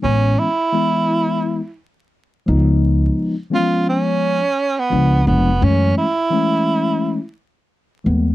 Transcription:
X:1
M:4/4
L:1/16
Q:"Swing 16ths" 1/4=86
K:C#m
V:1 name="Tenor saxophone"
C2 E8 z6 | z4 ^E2 C4- C B,3 B,2 | C2 E8 z6 |]
V:2 name="Tine electric piano" clef=bass
[E,G,B,C]2 z2 [E,G,B,E]4 z6 [^E,G,B,D]2- | [^E,G,B,D]2 z2 [=E,^E,G,B,C]4 z4 [E,G,B,=D]2 [E,G,B,D]2 | [E,G,A,C]2 z2 [E,G,A,C]4 z6 [E,G,A,B,]2 |]
V:3 name="Upright bass" clef=bass
A,,,2 z12 C,,2- | C,,2 z8 z2 C,,2 ^E,,,2 | F,,2 z12 D,,2 |]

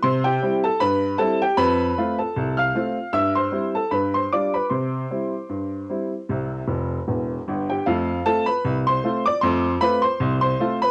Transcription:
X:1
M:2/4
L:1/16
Q:"Swing 16ths" 1/4=77
K:Flyd
V:1 name="Upright piano"
[cc'] [Gg]2 [Aa] [Bb]2 [Aa] [Gg] | [Bb]3 [Aa]2 [ff']3 | [ee'] [cc']2 [Aa] [Bb] [cc'] [dd'] [Bb] | [cc']8- |
[cc']6 z [Gg] | [Ff]2 [Aa] [Bb]2 [cc']2 [dd'] | [cc']2 [Bb] [cc']2 [cc']2 [Bb] |]
V:2 name="Upright piano"
C,2 [G,CE]2 G,,2 [G,CE]2 | F,,2 [A,CF]2 C,,2 [A,CF]2 | G,,2 [G,CE]2 G,,2 [G,DF]2 | C,2 [G,CE]2 G,,2 [G,CE]2 |
[C,,C,]2 [F,,,F,,]2 [E,,,E,,]2 [G,,,G,,]2 | [F,,A,]2 [A,CF]2 C,,2 [A,CF]2 | [F,,A,]2 [A,CF]2 C,,2 [A,CF]2 |]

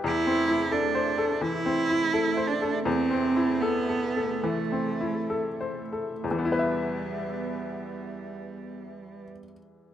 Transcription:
X:1
M:4/4
L:1/8
Q:1/4=73
K:Em
V:1 name="Analog synth pad"
[A,Ae]8- | [A,Ae]8 | [B,Be]8 |]
V:2 name="Upright piano"
(3E,, C E (3A c A (3E, C E (3A c A | (3E,, C E (3A A A (3E, C E (3A c A | [E,,E,B,EBe]8 |]
V:3 name="Cello"
E2 D2 E3 D | C2 B,2 A,3 z | G,8 |]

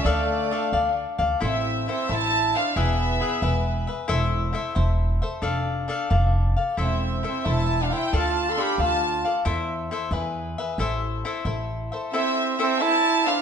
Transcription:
X:1
M:6/8
L:1/16
Q:3/8=90
K:Dm
V:1 name="Violin section"
d8 z4 | [K:Am] e4 e2 a4 f2 | e8- e2 z2 | z12 |
z12 | e4 e2 a3 f g2 | a3 c' b2 a4 z2 | z12 |
z12 | e4 e2 a4 f2 |]
V:2 name="Cavaquinho"
[DAdf]4 [DAdf]2 [DAdf]4 [Adf]2 | [K:Am] [EAce]4 [EAce]2 [EAce]4 [Ace]2 | [E^GBe]4 [EGBe]2 [EGBe]4 [GBe]2 | [EAce]4 [EAce]2 [EAce]4 [Ace]2 |
[DAdf]4 [DAdf]2 [DAdf]4 [Adf]2 | [EAce]4 [EAce]2 [EAce]4 [Ace]2 | [DAdf]4 [DAdf]2 [DAdf]4 [Adf]2 | [EAce]4 [EAce]2 [E^GBe]4 [GBe]2 |
[EAce]4 [EAce]2 [EAce]4 [Ace]2 | [EAce]4 [EAce]2 [EAce]4 [Ace]2 |]
V:3 name="Trumpet"
A,8 z4 | [K:Am] C4 C2 E4 D2 | B,8- B,2 z2 | z12 |
z12 | C4 C2 E3 D E2 | F3 A G2 F4 z2 | z12 |
z12 | C4 C2 E4 D2 |]
V:4 name="Upright bass" clef=bass
D,,6 D,,4 D,,2 | [K:Am] A,,,6 A,,,6 | E,,,6 E,,,6 | E,,,6 E,,,6 |
F,,,6 F,,,6 | E,,,6 E,,,6 | D,,6 D,,6 | E,,6 E,,6 |
A,,,6 A,,,6 | z12 |]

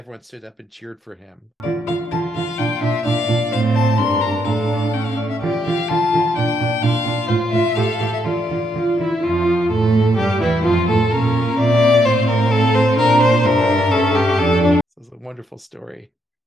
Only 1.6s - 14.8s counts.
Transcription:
X:1
M:2/4
L:1/16
Q:1/4=128
K:Dm
V:1 name="Violin"
d2 f2 a2 f2 | g2 e2 f4 | f2 a2 c'2 b2 | f4 g f d e |
d2 f2 a4 | g4 f4 | c2 e2 f3 e | d6 z2 |
[K:F] F4 A4 | G2 E2 F2 A2 | f4 e4 | f4 f4 |
[K:Aphr] f4 e4 | e4 d4 |]
V:2 name="Violin"
z4 F4- | F4 d4 | c4 B4 | A6 z2 |
G4 F4 | D4 F4- | F4 A4 | F6 E2 |
[K:F] F4 A4 | G2 E2 F2 A2 | B4 d4 | c2 B2 A2 c2 |
[K:Aphr] B2 c2 B4 | A2 G2 A2 D2 |]
V:3 name="Viola"
F2 F2 F2 F2 | D2 D2 D2 D2 | C4 D4 | D4 ^C2 z2 |
F2 F2 F2 F2 | D2 D2 D2 D2 | F2 F2 G2 G2 | F2 F2 F2 E2 |
[K:F] F,4 A,4 | G,2 E,2 F,2 A,2 | _D4 C4 | C4 C4 |
[K:Aphr] D4 D4 | ^C4 D4 |]
V:4 name="Cello" clef=bass
D,2 D,2 D,2 D,2 | B,,2 B,,2 B,,2 B,,2 | A,,4 G,,4 | A,,6 z2 |
D,2 D,2 D,2 D,2 | B,,2 B,,2 B,,2 B,,2 | A,,2 A,,2 A,,2 A,,2 | D,2 D,2 D,2 D,2 |
[K:F] F,,4 A,,4 | G,,2 E,,2 F,,2 A,,2 | B,,4 B,,4 | A,,8 |
[K:Aphr] B,,4 G,,4 | G,,4 F,,4 |]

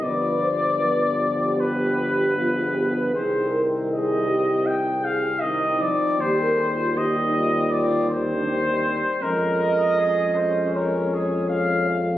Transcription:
X:1
M:4/4
L:1/16
Q:1/4=79
K:Cm
V:1 name="Flugelhorn"
d8 =B8 | c2 z2 e4 g2 f2 e2 d2 | c4 e4 d2 c6 | B4 A2 c2 B2 A2 f2 z2 |]
V:2 name="French horn section"
=B2 c2 B2 G6 F A G B | A2 B2 A2 G4 A2 E4 | G B A F G E F4- F D E2 z2 | e8 _d6 f2 |]
V:3 name="Trombone section"
=B,4 B,8 B,4 | C12 C4 | C4 C8 C4 | _D16 |]
V:4 name="Euphonium" clef=bass
F,4 F,8 F,4 | E,8- E,2 z2 E,2 F,2 | G,4 G,8 G,4 | A,16 |]
V:5 name="Tuba" clef=bass
G,,,16 | C,,12- C,,2 z2 | E,,16 | F,,16 |]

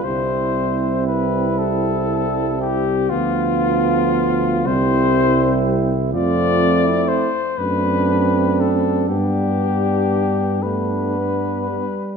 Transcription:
X:1
M:6/8
L:1/16
Q:3/8=39
K:C
V:1 name="Cornet"
c4 B2 A4 G2 | F6 c4 z2 | d4 c2 B4 A2 | G6 B6 |]
V:2 name="Flugelhorn"
E12 | F6 E6 | F3 E2 z D6 | D6 D4- D z |]
V:3 name="Euphonium"
C12 | B,6 C6 | C4 z2 C6 | B,6 B,4 z2 |]
V:4 name="Trombone" clef=bass
G,12 | F,6 G,6 | A,4 z2 A,6 | G,6 A,2 B,2 G,2 |]
V:5 name="Tuba" clef=bass
C,,12 | D,,6 C,,6 | F,,4 z2 ^F,,6 | G,,8- G,,2 z2 |]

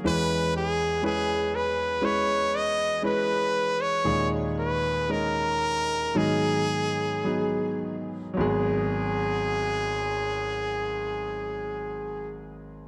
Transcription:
X:1
M:4/4
L:1/16
Q:1/4=56
K:G#m
V:1 name="Trumpet"
B2 G2 G2 B2 c2 d2 B3 c- | c z B2 A4 G6 z2 | G16 |]
V:2 name="Grand piano"
[G,CEB]4 [G,CEB]4 [G,CEB]4 [G,CEB]4 | [G,CDG]4 [G,CDA]4 [F,B,DG]4 [F,B,DG]4 | [F,B,G]16 |]
V:3 name="Grand piano" clef=bass
[E,,E,]16 | [D,,A,,]8 [G,,D,]8 | G,,,16 |]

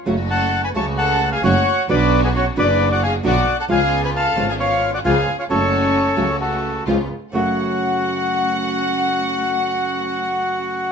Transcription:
X:1
M:4/4
L:1/16
Q:1/4=132
K:F#m
V:1 name="Bandoneon"
z2 [fa]3 [gb] [ac']2 [fa]3 [^eg] [cf]4 | [Bd]3 [GB] [Fc]2 [Bd]3 [df] [^eg]2 [df]3 [fa] | [^eg]3 [gb] [ea]3 [eg] [ce]3 [df] [eg]3 [ce] | [Ac]8 [FA]4 z4 |
F16- | F16 |]
V:2 name="Violin section"
z2 A3 B c2 A3 G F4 | D3 B, C2 D3 F G2 F3 A | G3 B A3 G ^E3 F G3 E | C8 A,4 z4 |
f16- | f16 |]
V:3 name="String section"
[A,CF]6 [A,CF]6 [A,CF]2 z2 | [B,DF]6 [B,DF]6 [B,DF]2 z2 | [B,C^E]6 [B,CE]6 [B,CE]2 z2 | [A,CF]6 [A,CF]6 [B,C^E]2 z2 |
[A,CF]16- | [A,CF]16 |]
V:4 name="Nylon-string guitar"
[C,F,A,CF]2 z4 [C,F,A,CF]2 z4 [C,F,A,CF]2 z2 | [B,,D,B,DF]2 z4 [B,,D,B,DF]2 z4 [B,,D,B,DF]2 z2 | [C,^E,G,B,^E]2 z4 [C,E,G,B,E]2 z4 [C,E,G,B,E]2 z2 | [C,F,A,CF]2 z4 [C,F,A,CF]2 z4 [C,^E,G,B,^E]2 z2 |
[F,,C,F,A,CF]16- | [F,,C,F,A,CF]16 |]
V:5 name="Double bass" clef=bass
F,,,6 C,,6 F,,,2 z2 | B,,,6 F,,,6 B,,,2 z2 | C,,6 G,,,6 C,,2 z2 | F,,,6 C,,6 C,,2 z2 |
F,,,2 z12 z2 | z16 |]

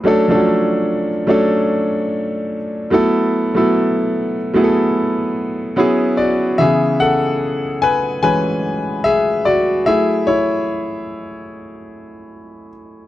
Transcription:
X:1
M:4/4
L:1/16
Q:"Swing 16ths" 1/4=73
K:Emix
V:1 name="Grand piano"
z16 | z12 z2 [Fd]2 | [Ge]2 [Af]4 [Bg]2 [Bg]4 [Ge]2 [Fd]2 | [Ge]2 [Ec]12 z2 |]
V:2 name="Grand piano"
[F,A,CDA] [=F,^F,A,CDA]4 z [F,A,CDA]6 z2 [F,A,B,EA]2 | z [F,A,B,EA]4 z [F,A,B,EGA]6 [F,B,CEG]3 z | [C,E,B,]8 [E,G,C]2 z6 | [F,A,E]16 |]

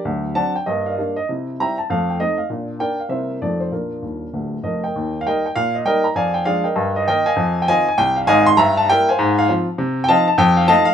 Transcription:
X:1
M:4/4
L:1/16
Q:"Swing" 1/4=198
K:Bb
V:1 name="Upright piano"
z4 [d^fa]2 g2 e2 [Bd=f]4 e2 | z4 [=egb]2 a2 f2 g2 _e2 f2 | z4 [Bdg]2 f2 [Bc=e]4 d2 c2 | [DFB]12 [Be]2 [Beg]2- |
[K:Eb] [Beg]3 f [Beg]2 g2 f2 e2 [Beg]2 b2 | [dfa]2 g2 [Adf]2 [Beg]4 e2 [Beg]2 [efa]2- | [efa]3 g [efa]2 a2 g2 f2 [efa]2 c'2 | [=egb]2 =a2 [Beg]2 [cf_a]4 f2 z4 |
[K:Fmix] z3 g [efa]2 a2 g2 f2 [efa]2 f2 |]
V:2 name="Upright piano" clef=bass
[D,,^F,]4 [F,CD]4 [G,,B,]4 [G,B,D]4 | [C,=E]4 [G,CE]4 [F,,A,]4 [A,C_E]4 | [B,,D]4 [B,D]4 [C,G,B,C=E]4 [F,,F,A,_E]4 | B,,4 [E,,,E,,]4 [D,,,D,,]4 [F,,,F,,]4 |
[K:Eb] E,,4 [G,B,E]4 B,,4 [G,B,E]4 | F,,4 [F,A,D]4 G,,4 [E,B,E]4 | F,,4 [E,CF]4 C,,4 [A,,,A,,]4 | G,,4 [G,B,=E]4 A,,4 [F,CF]4 |
[K:Fmix] C,4 [F,CE]4 F,,4 [F,A,E]4 |]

